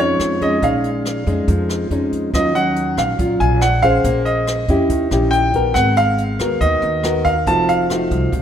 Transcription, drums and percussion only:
0.20 cross-stick, closed hi-hat
0.41 kick, closed hi-hat
0.62 kick, closed hi-hat
0.84 closed hi-hat
1.05 cross-stick, closed hi-hat
1.27 kick, closed hi-hat
1.48 kick, closed hi-hat
1.69 cross-stick, closed hi-hat
1.91 closed hi-hat
2.12 kick, closed hi-hat
2.34 kick, cross-stick, closed hi-hat
2.55 closed hi-hat
2.76 closed hi-hat
2.97 cross-stick, closed hi-hat
3.19 kick, closed hi-hat
3.40 closed hi-hat
3.61 cross-stick, closed hi-hat
3.83 kick, closed hi-hat
4.04 kick, closed hi-hat
4.26 closed hi-hat
4.47 cross-stick, closed hi-hat
4.68 kick, closed hi-hat
4.90 kick, closed hi-hat
5.11 cross-stick, closed hi-hat
5.33 closed hi-hat
5.54 kick, closed hi-hat
5.75 kick, cross-stick, closed hi-hat
5.96 closed hi-hat
6.18 closed hi-hat
6.39 cross-stick, closed hi-hat
6.61 kick, closed hi-hat
6.82 closed hi-hat
7.03 cross-stick, closed hi-hat
7.25 kick, closed hi-hat
7.47 kick, closed hi-hat
7.69 closed hi-hat
7.90 cross-stick, closed hi-hat
8.11 kick, closed hi-hat
8.32 kick, closed hi-hat

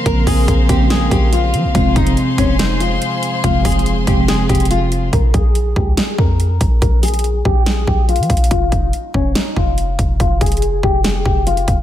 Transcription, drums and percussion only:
0.06 kick, closed hi-hat
0.27 kick, open hi-hat
0.48 kick, closed hi-hat
0.69 kick, closed hi-hat
0.90 snare, closed hi-hat
1.11 kick, closed hi-hat
1.33 closed hi-hat
1.54 closed hi-hat
1.75 kick, closed hi-hat
1.96 kick, closed hi-hat
2.07 closed hi-hat
2.17 closed hi-hat
2.38 kick, closed hi-hat
2.59 snare, closed hi-hat
2.80 closed hi-hat
3.02 closed hi-hat
3.23 closed hi-hat
3.44 kick, closed hi-hat
3.65 kick, closed hi-hat, open hi-hat
3.72 closed hi-hat
3.79 closed hi-hat
3.86 closed hi-hat
4.07 kick, closed hi-hat
4.28 snare, closed hi-hat
4.49 kick, closed hi-hat
4.55 closed hi-hat
4.60 closed hi-hat
4.65 closed hi-hat
4.71 closed hi-hat
4.92 closed hi-hat
5.13 kick, closed hi-hat
5.34 kick, closed hi-hat
5.55 closed hi-hat
5.76 kick
5.97 snare, closed hi-hat
6.18 kick
6.40 closed hi-hat
6.61 kick, closed hi-hat
6.82 kick, closed hi-hat
7.03 closed hi-hat, open hi-hat
7.08 closed hi-hat
7.14 closed hi-hat
7.19 closed hi-hat
7.24 closed hi-hat
7.45 kick
7.66 snare, closed hi-hat
7.87 kick
8.09 closed hi-hat
8.16 closed hi-hat
8.23 closed hi-hat
8.30 kick, closed hi-hat
8.37 closed hi-hat
8.44 closed hi-hat
8.51 kick, closed hi-hat
8.72 kick, closed hi-hat
8.93 closed hi-hat
9.14 kick
9.35 snare, closed hi-hat
9.56 kick
9.78 closed hi-hat
9.99 kick, closed hi-hat
10.20 kick, closed hi-hat
10.41 kick, closed hi-hat
10.46 closed hi-hat
10.52 closed hi-hat
10.57 closed hi-hat
10.62 closed hi-hat
10.83 kick
11.04 snare, closed hi-hat
11.26 kick
11.47 closed hi-hat
11.57 closed hi-hat
11.68 kick, closed hi-hat

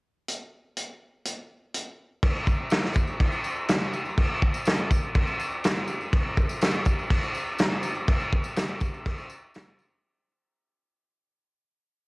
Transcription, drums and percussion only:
0.28 closed hi-hat
0.77 closed hi-hat
1.25 closed hi-hat
1.74 closed hi-hat
2.23 kick, crash
2.47 kick, tambourine
2.70 snare, tambourine, crash
2.83 snare, tambourine
2.94 kick, tambourine
3.07 tambourine
3.20 kick, crash
3.32 tambourine
3.44 tambourine
3.56 tambourine
3.69 snare, tambourine, crash
3.81 tambourine
3.93 tambourine
4.05 tambourine
4.18 kick, crash
4.42 kick
4.54 tambourine
4.65 snare, tambourine, crash
4.78 tambourine
4.91 kick, tambourine
5.03 tambourine
5.15 kick, crash
5.28 tambourine
5.40 tambourine
5.52 tambourine
5.64 snare, tambourine, crash
5.76 tambourine
5.88 tambourine
6.01 tambourine
6.13 kick, crash
6.37 kick, tambourine
6.49 tambourine
6.61 snare, tambourine, crash
6.85 kick, tambourine
6.99 tambourine
7.10 kick, crash
7.23 tambourine
7.35 tambourine
7.47 tambourine
7.58 snare, tambourine, crash
7.71 tambourine
7.83 tambourine
7.95 tambourine
8.07 kick, tambourine, crash
8.20 tambourine
8.32 kick
8.44 tambourine
8.56 snare, tambourine, crash
8.68 tambourine
8.80 kick, tambourine
8.94 tambourine
9.05 kick, tambourine, crash
9.18 tambourine
9.30 tambourine
9.54 snare, tambourine, crash
9.79 tambourine
9.92 tambourine

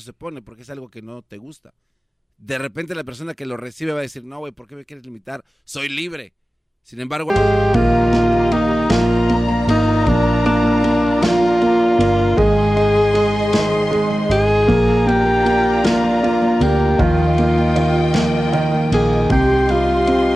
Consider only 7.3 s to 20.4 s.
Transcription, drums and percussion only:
7.36 ride
7.74 kick, ride
8.13 snare, ride
8.52 ride
8.90 snare, ride
9.29 ride
9.69 ride
10.06 kick, ride
10.45 ride
10.84 ride
11.22 snare, ride
11.61 ride
12.00 ride
12.38 kick, ride
12.77 ride
13.15 ride
13.53 snare, ride
13.93 ride
14.31 ride
14.69 kick, ride
15.09 ride
15.46 ride
15.84 snare, ride
16.24 ride
16.61 ride
16.99 kick, ride
17.38 ride
17.76 ride
18.14 snare, ride
18.53 ride
18.92 ride
19.30 kick, ride
19.69 ride
20.07 ride

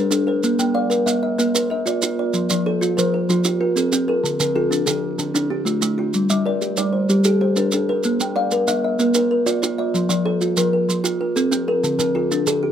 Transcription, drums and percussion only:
0.11 maracas
0.43 maracas
0.59 maracas
0.91 maracas
1.07 maracas
1.39 maracas
1.55 maracas
1.87 maracas
2.02 maracas
2.34 maracas
2.50 maracas
2.82 maracas
2.98 maracas
3.30 maracas
3.44 maracas
3.77 maracas
3.93 maracas
4.25 maracas
4.40 maracas
4.72 maracas
4.87 maracas
5.19 maracas
5.35 maracas
5.67 maracas
5.82 maracas
6.14 maracas
6.30 maracas
6.62 maracas
6.77 maracas
7.09 maracas
7.24 maracas
7.56 maracas
7.72 maracas
8.03 maracas
8.20 maracas
8.51 maracas
8.68 maracas
8.99 maracas
9.14 maracas
9.47 maracas
9.63 maracas
9.95 maracas
10.10 maracas
10.41 maracas
10.57 maracas
10.90 maracas
11.05 maracas
11.36 maracas
11.52 maracas
11.84 maracas
11.99 maracas
12.32 maracas
12.47 maracas

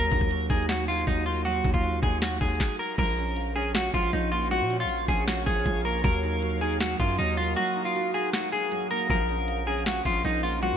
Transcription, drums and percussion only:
0.12 kick, closed hi-hat
0.21 kick
0.31 closed hi-hat
0.50 kick, closed hi-hat
0.56 closed hi-hat
0.63 closed hi-hat
0.69 snare, closed hi-hat
0.75 closed hi-hat
0.82 closed hi-hat
0.88 closed hi-hat
0.94 closed hi-hat
1.01 closed hi-hat
1.07 kick, closed hi-hat
1.26 closed hi-hat
1.45 closed hi-hat
1.65 kick, closed hi-hat
1.69 closed hi-hat
1.74 kick, closed hi-hat
1.79 closed hi-hat
1.84 closed hi-hat
2.03 kick, closed hi-hat
2.22 snare, closed hi-hat
2.41 kick, closed hi-hat
2.46 closed hi-hat
2.50 closed hi-hat
2.55 closed hi-hat
2.60 kick, snare
2.98 kick, closed hi-hat, crash
3.17 closed hi-hat
3.36 closed hi-hat
3.56 closed hi-hat
3.75 snare, closed hi-hat
3.94 kick, closed hi-hat
4.13 closed hi-hat
4.32 closed hi-hat
4.51 closed hi-hat
4.70 closed hi-hat
4.89 closed hi-hat
5.08 kick, open hi-hat
5.28 snare, closed hi-hat
5.47 kick, closed hi-hat
5.66 kick, closed hi-hat
5.85 closed hi-hat, open hi-hat
5.90 closed hi-hat
5.95 closed hi-hat
5.99 closed hi-hat
6.04 kick, closed hi-hat
6.23 closed hi-hat
6.42 closed hi-hat
6.61 closed hi-hat
6.80 snare, closed hi-hat
7.00 kick, closed hi-hat
7.19 closed hi-hat
7.38 closed hi-hat
7.57 closed hi-hat
7.76 closed hi-hat
7.95 closed hi-hat
8.14 open hi-hat
8.33 snare, closed hi-hat
8.52 closed hi-hat
8.72 closed hi-hat
8.91 closed hi-hat
8.97 closed hi-hat
9.03 closed hi-hat
9.10 kick, closed hi-hat
9.29 closed hi-hat
9.48 closed hi-hat
9.67 closed hi-hat
9.86 snare, closed hi-hat
10.05 kick, closed hi-hat
10.24 closed hi-hat
10.43 closed hi-hat
10.63 closed hi-hat

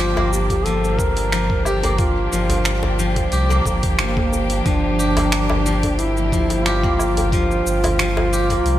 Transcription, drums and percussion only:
0.00 shaker
0.17 djembe slap, djembe bass, low woodblock
0.33 shaker
0.50 kick, open hi-hat, djembe slap, djembe tone, shaker
0.66 open hi-hat, shaker
0.84 shaker
0.99 kick, shaker
1.17 open hi-hat, djembe slap, shaker
1.32 finger snap, open hi-hat, shaker
1.50 kick
1.65 djembe tone, low woodblock, shaker
1.83 open hi-hat, djembe bass, shaker
1.98 kick, open hi-hat, shaker
2.33 shaker
2.49 open hi-hat, djembe slap, djembe bass, shaker
2.65 finger snap, open hi-hat, shaker
2.83 djembe slap, djembe bass
2.99 shaker
3.16 kick, open hi-hat, djembe slap, djembe tone, shaker
3.32 open hi-hat, shaker
3.49 djembe tone, shaker
3.66 kick, djembe tone, shaker
3.83 kick, open hi-hat, shaker
3.99 finger snap, open hi-hat, shaker
4.17 kick, djembe tone
4.32 djembe bass, shaker
4.50 open hi-hat, shaker
4.66 kick, open hi-hat, shaker
5.00 shaker
5.17 open hi-hat, djembe slap, djembe bass, low woodblock, shaker
5.32 finger snap, open hi-hat, shaker
5.49 djembe slap, djembe bass, low woodblock
5.66 shaker
5.83 kick, open hi-hat, djembe slap, djembe tone, shaker
5.99 open hi-hat, shaker
6.17 shaker
6.32 kick, shaker
6.50 open hi-hat, djembe slap, shaker
6.66 finger snap, open hi-hat, shaker
6.84 kick
6.99 djembe tone, low woodblock, shaker
7.17 open hi-hat, djembe bass, shaker
7.32 kick, open hi-hat, shaker
7.51 shaker
7.67 shaker
7.84 open hi-hat, djembe slap, djembe tone, djembe bass, low woodblock, shaker
7.99 finger snap, open hi-hat, shaker
8.17 djembe slap, djembe bass, low woodblock
8.33 shaker
8.50 kick, open hi-hat, djembe slap, djembe tone, shaker
8.66 open hi-hat, shaker

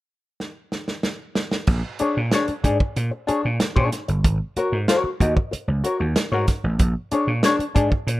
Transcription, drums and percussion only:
0.40 snare
0.72 snare
0.88 snare
1.03 snare
1.35 snare
1.51 snare
1.67 kick, crash
1.99 closed hi-hat
2.32 snare, closed hi-hat
2.48 closed hi-hat
2.64 kick, closed hi-hat
2.80 kick
2.96 closed hi-hat
3.28 closed hi-hat
3.60 snare, closed hi-hat
3.76 kick
3.92 snare, closed hi-hat
4.08 closed hi-hat
4.24 kick, closed hi-hat
4.56 closed hi-hat
4.88 snare, closed hi-hat
5.20 kick, closed hi-hat
5.37 kick
5.53 closed hi-hat
5.84 closed hi-hat
6.16 snare, closed hi-hat
6.47 kick, snare, closed hi-hat
6.79 kick, closed hi-hat
7.11 closed hi-hat
7.43 snare, closed hi-hat
7.60 closed hi-hat
7.76 kick, closed hi-hat
7.92 kick
8.08 closed hi-hat

